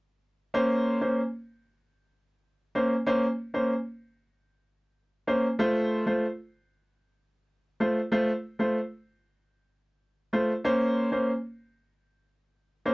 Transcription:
grand piano
0.54 A#3 C#4 C5
1.01 A#3 C#4 C5
2.75 A#3 C#4 C5
3.06 A#3 C#4 C5
3.54 A#3 C#4 C5
5.27 A#3 C#4 C5
5.59 A3 F4 C5
6.06 A3 F4 C5
7.80 A3 F4 C5
8.12 A3 F4 C5
8.59 A3 F4 C5
10.33 A3 F4 C5
10.64 A#3 C#4 C5
11.12 A#3 C#4 C5
12.86 A#3 C#4 C5

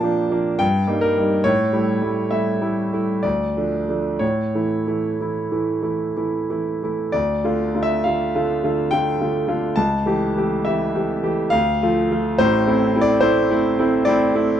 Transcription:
grand piano
Already playing: A#2 F3 A#3 D4 G5 A5
0.03 F3 A#3 D4
0.30 F3 A#3 D4
0.59 G2 G5
0.87 G3 A#3 D#4
1.01 A#4
1.17 G3 A#3 D#4
1.44 A2 C#5
1.73 G3 A3 E4
2.02 G3 A3 E4
2.31 G3 A3 E4 E5
2.61 G3 A3 E4
2.93 G3 A3 E4
3.23 D2 D5
3.57 F3 A3 D4
3.88 F3 A3 D4
4.19 A2 C#5
4.55 E3 A3 E4
4.87 E3 A3 E4
5.20 E3 A3 E4
5.52 E3 A3 E4
5.82 E3 A3 E4
6.17 E3 A3 E4
6.50 E3 A3 E4
6.83 E3 A3 E4
7.12 D2 D5
7.44 D3 A3 F4
7.75 D3 A3 F4
7.83 E5
8.04 D3 A3 F4 F5
8.35 D3 A3 F4
8.64 D3 A3 F4
8.91 D3 A3 F4 G5
9.20 D3 A3 F4
9.48 D3 A3 F4
9.76 C#2 A5
10.06 E3 A3 G4
10.36 E3 A3 G4
10.65 E3 A3 G4 E5
10.95 E3 A3 G4
11.23 E3 A3 G4
11.50 D2 F5
11.83 F3 A3 F4
12.11 F3 A3 F4
12.38 A1 A2 C5
12.67 A3 C4 E4
12.96 A3 C4 E4
13.01 D5
13.21 A3 C4 E4 C5
13.50 A3 C4 E4
13.79 A3 C4 E4
14.05 A3 C4 E4 D5
14.35 A3 C4 E4

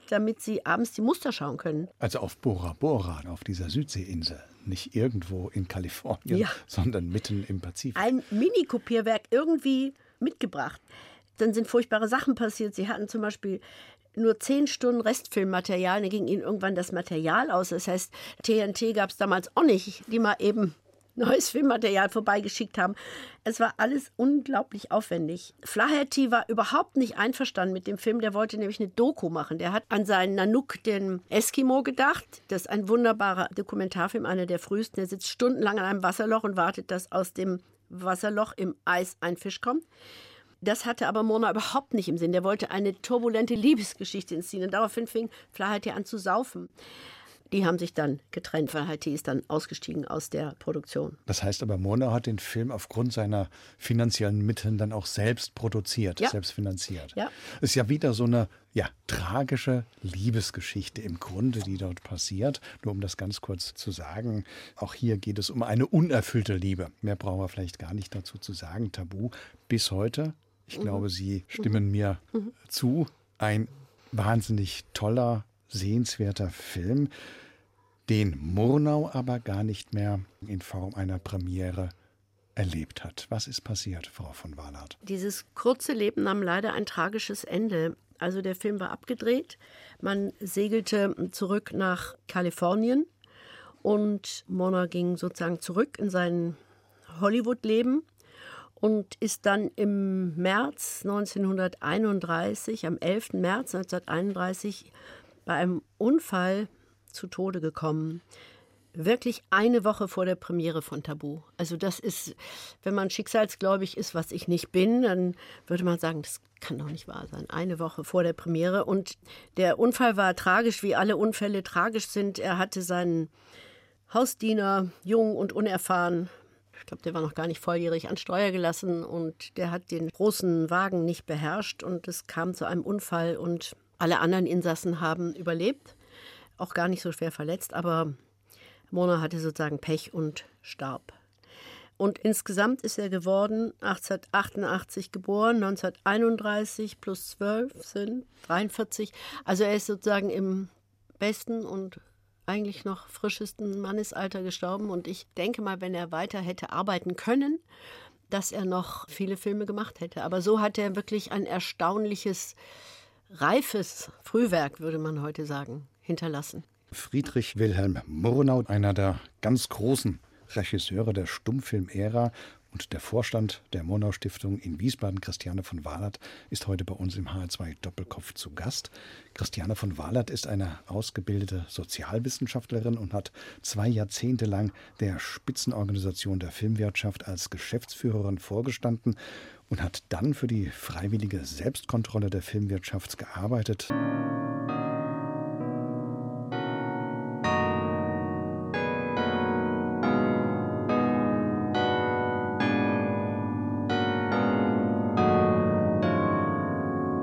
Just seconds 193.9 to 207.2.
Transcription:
church bells
Already playing: A#3 A#4 D5
194.68 D#4 A#4 D#5
195.60 B3
196.52 C#4 A#4 F#5
197.44 F#3 D#4 F#4 D#5 A#5
198.74 B4 G#5
199.17 F#3 D#4 F#4 A#4 F#5
200.03 G#3 B3 D#4 G#4 F5
200.89 G#3 B3 D#4 G#4 D#5
201.75 B4 F#5
202.60 G#3 A#3 D4 D5 G#5
203.90 A#4 F#5
204.31 G#3 A#3 D4 G#4 F5
205.17 F#3 A#3 D#4 F#4 D#5
206.03 F4 C#5

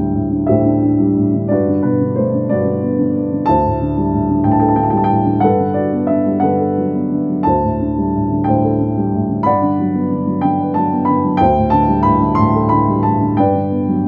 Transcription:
upright piano
Already playing: D2 A2 D3 G3 C5 G5
0.13 A2
0.31 D3
0.47 A2 G4 C5 E5
0.66 D4
0.83 D3
1.00 G3
1.16 A2
1.34 D3
1.48 G2 F#4 B4 D5
1.68 D3
1.83 B2 B4
2.01 D3
2.15 A3 C5
2.34 D3
2.49 G2 F#4 B4 D5
2.65 D3
2.83 B3
2.99 D3
3.16 B3
3.32 D3
3.46 D2 C5 A5
3.65 A2
3.81 D3
3.98 G3
4.12 A2
4.29 D3
4.44 A2 G5
4.52 A5
4.60 A4 G5
4.68 A5
4.76 D3 G5
4.83 A5
4.90 G3 G5
4.97 A5
5.04 G5
5.10 A2
5.26 D3
5.40 G2 A4 B4 F#5
5.59 D3
5.74 F#4 D5
5.93 B3
6.07 D3 E5
6.26 G3
6.40 D3 A4 B4 F#5
6.60 A4
6.78 F#3
6.95 B3
7.12 D3
7.29 F#3
7.43 D2 C5 A5
7.64 A2
7.81 D3
7.98 G3
8.16 A2
8.31 D3
8.44 A2 C5 G5
8.64 A4
8.80 D3
8.97 G3
9.14 A2
9.30 D3
9.43 G2 D5 F#5 B5
9.62 D3
9.79 F#3
9.95 B3
10.11 D3
10.27 F#3
10.41 D3 G5
10.61 B4
10.74 F#3 A5
10.93 B3
11.05 D3 B5
11.25 F#3
11.37 D2 C5 G5
11.57 A2
11.70 D3 A5
11.88 G3
12.03 A2 B5
12.21 D3
12.35 A2 C6
12.55 A4
12.69 D3 B5
12.88 G3
13.03 A2 A5
13.21 D3
13.37 G2 B4 D5 G5
13.55 D3
13.72 B3
13.89 F#3

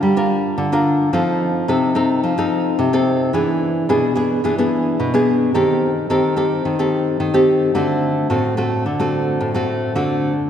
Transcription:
nylon-string guitar
0.03 G3
0.16 D4 F4 A#4
0.58 D3
0.72 D4 F4 A#4
1.13 F3 C4 D#4 A4
1.68 C3 C4 D#4 A4
1.95 C4 D#4 A4
2.24 F3
2.38 C4 D#4 A4
2.79 C3
2.93 C4 D#4 A4
3.33 E3 B3 D4 G#4
3.89 B2 B3 D4 G#4
4.15 B3 D4 G#4
4.44 E3 B3 D4 G#4
4.58 B3 D4 G#4
5.00 B2
5.14 B3 D4 G#4
5.54 D#3 C4 G4 A4
6.10 D#3 C4 G4 A4
6.36 C4 G4 A4
6.65 D#3
6.79 C4 G4 A4
7.20 D#3
7.34 C4 G4 A4
7.75 D3 A3 C4 F#4
8.30 A2 A3 C4 F#4
8.57 A3 C4 F#4
8.86 D3
9.00 A3 C4 F#4
9.41 A2
9.54 A3 C4 F#4
9.95 D3 A3 C4 F#4

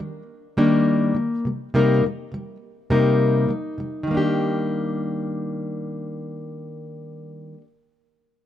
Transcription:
steel-string acoustic guitar
0.00 D#3 G3
0.57 D#3 G3 A#3 D4 A#4
1.14 D#3 G3
1.45 C3 G3
1.74 C3 G3 A#3 D#4 A#4
2.04 C3
2.32 C3 G3
2.90 C3 G3 A#3 D#4 A#4
3.49 C3 G3
3.78 C3 G3
4.03 D#3 G3
4.11 A#3 D4
4.17 G4

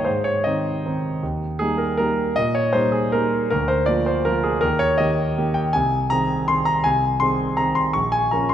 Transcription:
grand piano
Already playing: G2 D#3 A#3 D#4 C#5 D#5 F5
0.05 G#2 C5
0.24 C#5
0.44 D#3 C4 D#4 D#5
0.86 D#3 C4 D#4
1.23 D#2
1.59 G3 A#3 D#4 G#4
1.78 A#4
1.97 G3 A#3 D#4 A#4
2.36 A#2 D#5
2.55 C#5
2.73 G3 A#3 D#4 C5
2.92 G#4
3.12 G3 A#3 D#4 A#4
3.50 D2 A#4
3.68 C5
3.86 F3 A#3 F4 D5
4.06 C5
4.25 F3 A#3 F4 A#4
4.43 G#4
4.61 D#2 A#4
4.79 C#5
4.98 D#3 A#3 G4 D#5
5.38 D#3 A#3 G4
5.54 G5
5.73 C2 G#5
6.10 D#3 C4 G#4 A#5
6.48 D#3 C4 G#4 C6
6.65 A#5
6.84 C2 G#5
7.20 D#3 C4 G#4 C6
7.57 D#3 C4 G#4 A#5
7.75 C6
7.93 A#1 C#6
8.12 G#5
8.31 F3 C#4 A#4 A#5
8.49 C6

